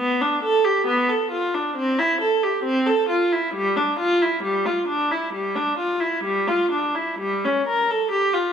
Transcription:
Already playing: B3
0.21 D4
0.43 A4
0.65 G4
0.87 B3
1.09 A4
1.31 F4
1.54 D4
1.76 C4
1.99 E4
2.21 A4
2.43 G4
2.64 C4
2.87 A4
3.09 F4
3.32 E4
3.54 G3
3.76 D4
3.99 F4
4.22 E4
4.43 G3
4.66 F4
4.88 D4
5.11 E4
5.33 G3
5.56 D4
5.78 F4
6.00 E4
6.24 G3
6.47 F4
6.71 D4
6.95 E4
7.19 G3
7.45 C#4
7.68 A#4
7.90 A4
8.11 G4
8.33 F4

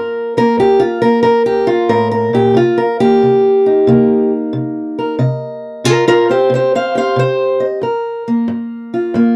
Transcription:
Already playing: G2 A#3 A#4
0.37 A#3 A#4
0.57 G2 G4
0.80 F4
1.02 A#3 A#4
1.23 G2 A#4
1.46 G4
1.67 F4
1.89 A2 A#4
2.11 A#4
2.33 A#2 G4
2.54 C3 F4
2.78 A#4
3.00 A#3 G4
3.22 C3
3.66 D#4
3.87 C3 A#3
4.53 C3
4.99 A#4
5.19 C3 D#5
5.84 C3 F4 A#4
6.08 F4 A#4
6.29 C4 G4 C5
6.50 C3
6.54 G4 C5
6.75 C5 F5
6.95 G4 C5 F5
7.16 C3 C5
7.60 D#5
7.82 G2 A#4
8.28 A#3
8.48 G2
8.94 F4
9.14 G2 A#3

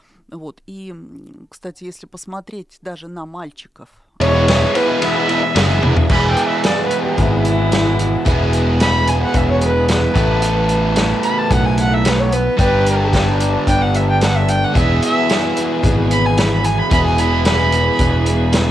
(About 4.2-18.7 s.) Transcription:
Already playing: E1 E2 B2 E3 G#3 B3 E4 G#4
4.21 C#5, ride
4.34 E3 G#3 B3 E4
4.47 E2 B2 E3 G#3 B3 E4, snare, ride
4.74 E3 G#3 B3 E4 B4, ride
4.88 E3 G#3 B3 E4
5.01 E2 B2 E3 G#3 B3 E4 E5, ride
5.16 E3 G#3 B3 E4
5.28 E3 G#3 B3 E4, ride
5.43 muted overdriven electric guitar stroke
5.55 F#1 E2 B2 E3 G#3 B3 E4, snare, ride
5.82 E1 E3 G#3 B3 E4, high tom
5.96 muted overdriven electric guitar stroke, floor tom
6.09 E1 E2 B2 E3 G#3 B3 E4 G#4 B5, kick, crash
6.30 G5
6.37 closed hi-hat
6.47 E5
6.63 E3 G#3 B3 E4 D5, snare, closed hi-hat
6.85 B4
6.91 closed hi-hat
7.03 G4
7.17 G#1 E2 B2 E3 G#3 B3 E4, kick, closed hi-hat
7.38 E4
7.45 closed hi-hat
7.71 E3 G#3 B3 E4, snare, closed hi-hat
7.99 E3 G#3 B3 E4, closed hi-hat
8.25 E1 E2 B2 E3 G#3 B3 E4 G#4, kick, closed hi-hat
8.53 closed hi-hat
8.79 E3 G#3 B3 E4 B5, snare, closed hi-hat
9.07 G#5, closed hi-hat
9.22 F#5
9.33 E1 E2 B2 E3 G#3 B3 E4 E5, kick, closed hi-hat
9.50 C#5
9.61 B4, closed hi-hat
9.88 E3 G#3 B3 E4 B4, snare, closed hi-hat
10.15 A1 A2 E3 A3 B3 E4 A4, kick, closed hi-hat
10.42 closed hi-hat
10.69 closed hi-hat
10.96 E3 A3 B3 E4, snare, closed hi-hat
11.23 B5, closed hi-hat
11.38 A5
11.51 B1 A2 E3 A3 B3 E4 F#5, kick, closed hi-hat
11.65 G#5
11.78 F#5, closed hi-hat
11.94 E5
12.04 E3 A3 B3 E4 B4, snare, closed hi-hat
12.19 C#5
12.32 B4, closed hi-hat
12.57 G1 G2 D3 G3 B3 D4 G4 A4 B4, kick, closed hi-hat
12.86 closed hi-hat
13.13 G3 B3 D4 A4, kick, snare, closed hi-hat
13.40 closed hi-hat
13.67 G1 G3 B3 D4 A4 G5, kick, closed hi-hat
13.81 F#5
13.94 E5, closed hi-hat
14.10 G5
14.21 G3 B3 D4 A4 F#5, snare, closed hi-hat
14.36 E5
14.48 G5, closed hi-hat
14.63 F#5
14.75 E1 E2 B2 E3 G#3 B3 E4 G#4 E5, kick, closed hi-hat
15.02 E5, closed hi-hat
15.29 E3 B3 E4 G#4, snare, closed hi-hat
15.57 closed hi-hat
15.82 G#1 E2 B2 E3 B3 E4 G#4, kick, closed hi-hat
16.11 B5, closed hi-hat
16.26 G#5
16.37 E3 B3 E4 G#4 B5, snare, closed hi-hat
16.52 B5
16.64 G#5, closed hi-hat
16.78 B5
16.91 E1 E2 B2 E3 B3 E4 G#4 B5, kick, closed hi-hat
17.06 G#5
17.18 B5, closed hi-hat
17.44 E3 B3 E4 G#4 B5, snare, closed hi-hat
17.72 closed hi-hat
17.99 E1 E2 B2 E3 B3 E4 G#4, kick, closed hi-hat
18.26 closed hi-hat
18.52 E3 B3 E4 G#4, snare, closed hi-hat

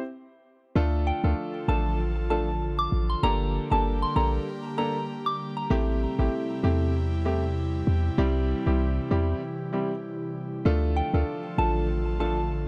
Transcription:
0.75 D2 D3 F3 A3 D4 F4 A4
1.07 G5
1.24 D2 A3 D4 F4 A4
1.68 A1 A3 D4 F4 A4 A5
2.30 A3 D4 F4 A4 A5
2.79 D6
2.92 A1
3.10 C6
3.23 G1 G3 A#3 D4 G4 A4 A#5
3.71 G1 A#3 D4 G4 A4 A5
4.02 C6
4.16 A#1 A#3 D4 G4 A4 A#5
4.77 A#3 D4 G4 A4 A#5
5.26 D6
5.57 A#5
5.70 A1 C3 A3 C4 E4 G4
6.19 A1 A3 C4 E4 G4
6.63 E2 A3 C4 E4 G4
7.25 A3 C4 E4 G4
7.87 E2
8.18 C2 E3 G3 C4 E4 G4
8.66 C2 G3 C4 E4 G4
9.11 E2 G3 C4 E4 G4
9.73 G3 C4 E4 G4
10.65 D2 D3 F3 A3 D4 F4 A4
10.97 G5
11.14 D2 A3 D4 F4 A4
11.58 A1 A3 D4 F4 A4 A5
12.20 A3 D4 F4 A4 A5

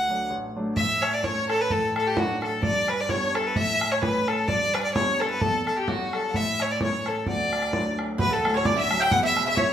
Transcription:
Already playing: D2 F#5
0.09 F#3 A3 D4
0.30 A1
0.56 F#3 A3 D4
0.76 A2 E5, bodhran
1.02 C#5, bodhran
1.12 D5
1.23 E3 A3 C#4 C#5, bodhran
1.49 A4, bodhran
1.60 B4
1.70 A2 A4, bodhran
1.96 A4, bodhran
2.06 G4
2.16 E3 F#3 D4 F#4, bodhran
2.42 A4, bodhran
2.63 G2 D5, bodhran
2.88 B4, bodhran
3.00 D5
3.09 G3 B3 D4 C#5, bodhran
3.35 A4, bodhran
3.47 B4
3.56 A2 E5, bodhran
3.81 bodhran
3.92 C#5, bodhran
4.01 E3 A3 C#4 B4, bodhran
4.28 A4, bodhran
4.48 G2 D5, bodhran
4.74 B4, bodhran
4.83 D5
4.94 G3 B3 D4 C#5, bodhran
5.20 A4, bodhran
5.30 B4
5.41 E2 A4, bodhran
5.66 A4, bodhran
5.75 G4 A4
5.88 F#3 G3 E4 F#4, bodhran
6.13 A4, bodhran
6.30 F#5
6.34 A2 E5, bodhran
6.60 C#5, bodhran
6.71 D5
6.80 E3 A3 C#4 C#5, bodhran
7.06 A4, bodhran
7.27 D2 D5, bodhran
7.53 bodhran
7.62 bodhran
7.73 F#3 A3 D4, bodhran
7.99 bodhran
8.18 D1 D2 B4, bodhran
8.30 A4
8.45 A2, bodhran
8.54 C#5
8.65 D3 D5, bodhran
8.76 E5
8.91 F#3, bodhran
9.00 G5, bodhran
9.11 E1 E2 F#5, bodhran
9.23 E5
9.37 B2, bodhran
9.45 E5
9.56 E3 C#5, bodhran

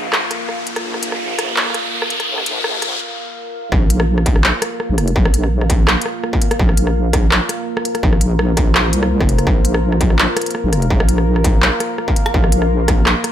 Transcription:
Already playing: A#1 A#3 F4 A#4 F5, riser
0.13 cross-stick, clap
0.31 cross-stick, closed hi-hat
0.49 cross-stick
0.67 closed hi-hat
0.76 cross-stick, closed hi-hat
0.84 A#1
0.94 cross-stick
1.03 closed hi-hat
1.12 cross-stick
1.39 cross-stick, closed hi-hat
1.56 cross-stick, clap
1.61 cross-stick
1.66 cross-stick
1.70 cross-stick
1.74 cross-stick, closed hi-hat
2.02 cross-stick
2.10 closed hi-hat
2.20 cross-stick, closed hi-hat
2.28 A#1
2.38 cross-stick
2.46 closed hi-hat
2.64 cross-stick
2.82 cross-stick, closed hi-hat
3.72 A#1 A#3, kick, cross-stick
3.78 F4
3.90 closed hi-hat
4.00 cross-stick
4.18 cross-stick
4.26 kick, closed hi-hat
4.36 cross-stick
4.44 clap
4.61 F5, cross-stick, closed hi-hat
4.80 cross-stick
4.90 A#1
4.98 F1, cross-stick, closed hi-hat
5.08 closed hi-hat
5.16 A#1, kick
5.25 cross-stick
5.34 closed hi-hat
5.44 cross-stick
5.61 cross-stick
5.70 kick, closed hi-hat
5.88 cross-stick, clap
6.01 closed hi-hat
6.06 cross-stick
6.24 cross-stick
6.33 kick
6.42 closed hi-hat
6.51 cross-stick, closed hi-hat
6.59 A#1, kick
6.69 cross-stick
6.77 closed hi-hat
6.87 cross-stick
7.13 kick, cross-stick, closed hi-hat
7.31 cross-stick, clap
7.48 C5, cross-stick, closed hi-hat
7.77 cross-stick
7.85 closed hi-hat
7.95 cross-stick, closed hi-hat
8.03 A#1, kick
8.13 cross-stick
8.21 closed hi-hat
8.39 cross-stick
8.57 kick, cross-stick, closed hi-hat
8.75 cross-stick, clap
8.93 C2, closed hi-hat
9.03 cross-stick
9.20 F1, kick, cross-stick
9.29 closed hi-hat
9.38 cross-stick, closed hi-hat
9.47 A#1, kick, cross-stick
9.65 closed hi-hat
9.74 cross-stick
9.92 cross-stick
10.01 kick, closed hi-hat
10.10 cross-stick
10.19 clap
10.35 F5, cross-stick, closed hi-hat
10.41 closed hi-hat
10.46 closed hi-hat
10.51 closed hi-hat
10.55 cross-stick
10.64 A#1
10.72 F1, cross-stick, closed hi-hat
10.82 closed hi-hat
10.90 A#1, kick
11.00 cross-stick
11.09 closed hi-hat
11.18 cross-stick
11.36 cross-stick
11.44 kick, closed hi-hat
11.62 clap
11.80 cross-stick, closed hi-hat
11.98 cross-stick
12.08 kick
12.16 closed hi-hat
12.26 cross-stick, closed hi-hat
12.34 A#1, kick
12.44 cross-stick
12.52 closed hi-hat
12.62 cross-stick
12.88 kick, cross-stick, closed hi-hat
13.06 cross-stick, clap
13.24 cross-stick, closed hi-hat

